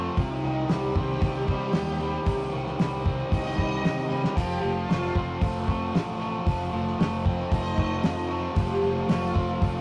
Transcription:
0.00 0.17 F3 medium
0.00 0.17 A3 medium
0.00 0.70 C4 medium
0.00 0.95 C4 medium
0.17 0.39 C2 medium
0.17 1.48 C3 medium
0.17 1.49 C3 medium
0.17 0.70 D#4 medium
0.17 kick loud
0.17 open hi-hat medium
0.44 0.65 C2 medium
0.44 1.19 D#3 medium
0.44 1.21 G3 medium
0.69 0.91 C2 medium
0.69 1.45 G3 medium
0.69 1.47 C4 medium
0.69 snare loud
0.69 open hi-hat medium
0.86 1.48 G4 loud
0.95 1.17 C2 medium
0.95 1.73 D#3 medium
0.95 3.04 C4 medium
0.95 kick medium
1.21 1.43 C2 medium
1.21 1.72 D#3 medium
1.21 2.52 G3 medium
1.21 kick loud
1.21 open hi-hat medium
1.47 1.69 C3 medium
1.47 1.98 G3 medium
1.47 2.00 C4 medium
1.47 2.51 G4 medium
1.47 kick medium
1.73 2.17 D#2 medium
1.73 2.51 D#3 medium
1.73 3.04 D#3 medium
1.73 snare loud
1.73 open hi-hat medium
2.00 2.77 G3 medium
2.00 2.79 C4 medium
2.26 2.48 C2 medium
2.26 3.57 C3 medium
2.26 3.58 C3 medium
2.26 kick loud
2.26 open hi-hat medium
2.52 2.75 C2 medium
2.52 3.29 D#3 medium
2.52 3.30 G3 medium
2.66 snare soft
2.78 3.23 C2 medium
2.78 3.56 G3 medium
2.78 3.57 C4 medium
2.78 snare loud
2.78 open hi-hat medium
3.05 3.84 D#3 medium
3.05 5.15 C4 medium
3.05 4.08 D#5 loud
3.05 kick medium
3.30 3.54 C2 medium
3.30 3.81 D#3 medium
3.30 4.36 G3 medium
3.30 kick loud
3.30 open hi-hat medium
3.57 3.80 C2 medium
3.57 4.08 G3 medium
3.57 4.10 C4 medium
3.57 kick medium
3.82 4.27 C3 medium
3.82 4.35 D#3 medium
3.82 4.36 D#3 medium
3.82 snare loud
3.82 open hi-hat medium
4.09 4.36 G3 medium
4.09 4.89 C4 medium
4.09 high tom medium
4.24 snare medium
4.36 4.58 F1 medium
4.36 4.61 F3 medium
4.36 5.15 F3 medium
4.36 kick loud
4.36 open hi-hat medium
4.36 crash loud
4.61 4.84 F1 medium
4.61 5.41 F3 medium
4.61 5.41 A3 medium
4.61 5.64 F4 loud
4.89 5.10 F1 medium
4.89 5.67 A3 medium
4.89 5.68 C4 medium
4.89 snare loud
4.89 open hi-hat medium
5.15 5.37 F1 medium
5.15 5.93 F3 medium
5.15 7.24 C4 medium
5.15 kick medium
5.41 5.63 F1 medium
5.41 5.93 F3 medium
5.41 6.73 A3 medium
5.41 kick loud
5.41 open hi-hat medium
5.67 5.89 F2 medium
5.67 6.19 A3 medium
5.67 6.19 C4 medium
5.67 kick medium
5.93 6.37 A1 medium
5.93 6.45 F3 medium
5.93 snare loud
5.93 open hi-hat medium
6.19 6.99 A3 medium
6.19 6.99 C4 medium
6.45 6.68 F1 medium
6.45 6.72 F3 medium
6.45 7.25 F3 medium
6.45 kick loud
6.45 open hi-hat medium
6.72 6.94 F1 medium
6.72 7.50 F3 medium
6.72 7.52 A3 medium
6.87 snare soft
6.99 7.42 F1 medium
6.99 7.77 A3 medium
6.99 7.78 C4 medium
6.99 snare loud
6.99 open hi-hat medium
7.25 8.04 F3 medium
7.25 9.34 C4 medium
7.25 8.28 D#5 loud
7.25 kick medium
7.51 7.73 F1 medium
7.51 8.03 F3 medium
7.51 8.82 A3 medium
7.51 kick loud
7.51 open hi-hat medium
7.77 7.99 F1 medium
7.77 8.29 A3 medium
7.77 8.30 C4 medium
7.77 kick medium
8.03 8.47 F2 medium
8.03 8.55 F3 medium
8.03 8.56 F3 medium
8.03 snare loud
8.03 open hi-hat medium
8.30 9.08 A3 medium
8.30 9.09 C4 medium
8.56 8.78 F1 loud
8.56 8.81 F3 medium
8.56 9.35 F3 medium
8.56 kick loud
8.56 open hi-hat medium
8.82 9.04 F1 medium
8.82 9.60 F3 medium
8.82 9.61 A3 medium
8.82 9.80 F4 loud
9.08 9.30 F1 loud
9.08 9.80 A3 medium
9.08 9.80 C4 medium
9.08 snare loud
9.08 open hi-hat medium
9.34 9.57 F1 medium
9.34 9.80 F3 medium
9.34 9.80 C4 medium
9.34 kick medium
9.60 9.80 F1 medium
9.60 9.80 F3 medium
9.60 9.80 A3 medium
9.60 kick loud
9.60 open hi-hat medium

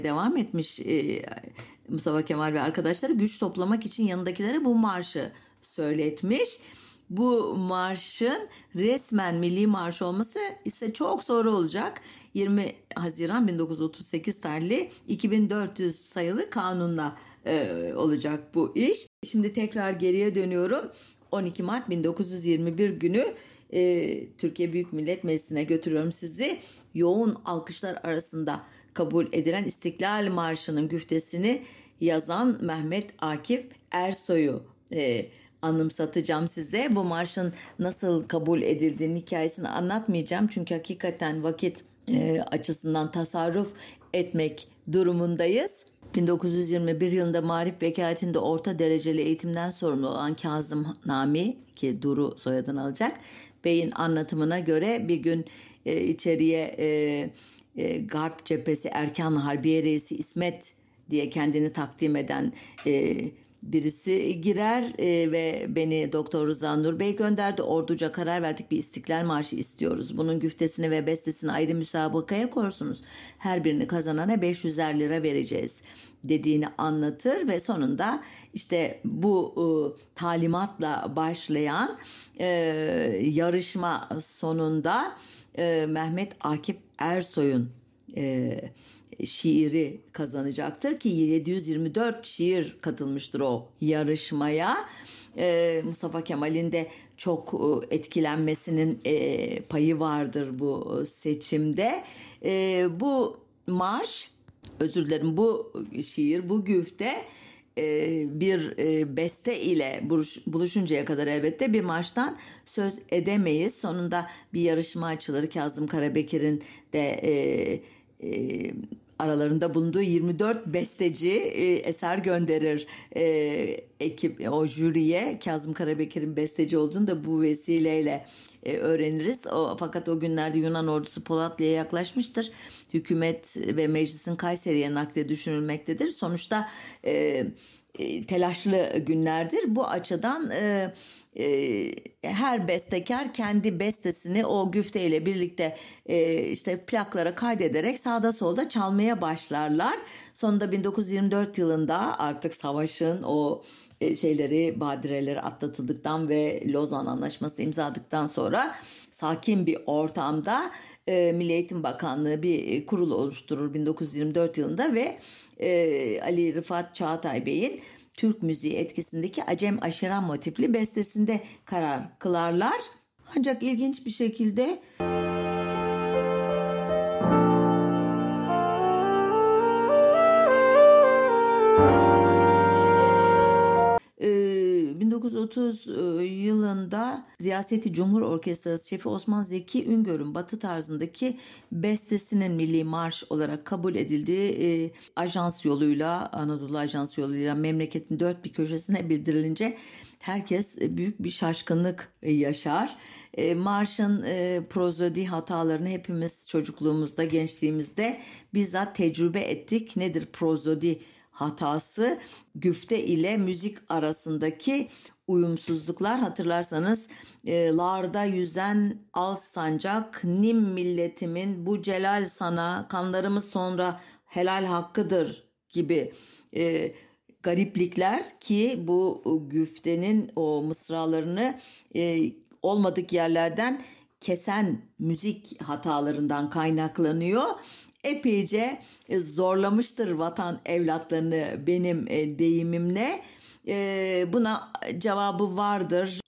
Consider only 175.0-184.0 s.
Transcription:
175.00 177.22 F2 medium
175.00 177.07 F3 medium
175.00 177.22 F3 soft
175.00 177.25 A3 soft
175.00 181.77 C4 medium
175.00 177.07 D#4 medium
175.00 177.26 D#4 soft
175.00 177.27 G4 medium
175.00 179.48 A4 medium
175.75 176.33 A4 soft
176.13 176.84 C5 soft
176.49 177.08 D5 soft
176.89 177.47 D#5 soft
177.21 181.80 A#2 medium
177.21 181.77 D3 medium
177.21 181.81 F3 medium
177.21 183.92 A#3 medium
177.27 181.83 C4 soft
177.27 181.84 D4 soft
177.32 181.85 A4 medium
178.49 178.79 F4 medium
178.78 179.04 F#4 medium
179.02 179.33 G4 medium
179.32 179.61 A4 medium
179.53 183.92 G4 medium
179.60 179.90 A#4 medium
179.89 180.16 D5 medium
180.14 180.49 E5 loud
180.47 180.77 C5 medium
180.76 181.05 D5 medium
181.04 181.30 C5 medium
181.29 181.61 A#4 medium
181.60 181.91 A4 medium
181.77 183.98 G2 medium
181.77 183.98 G3 medium
181.81 183.92 F3 medium
181.81 183.98 C#4 medium
181.86 183.98 F4 medium
181.86 183.98 A#4 medium
182.99 183.71 C5 soft
183.37 183.96 C#5 soft
183.75 183.98 F5 soft

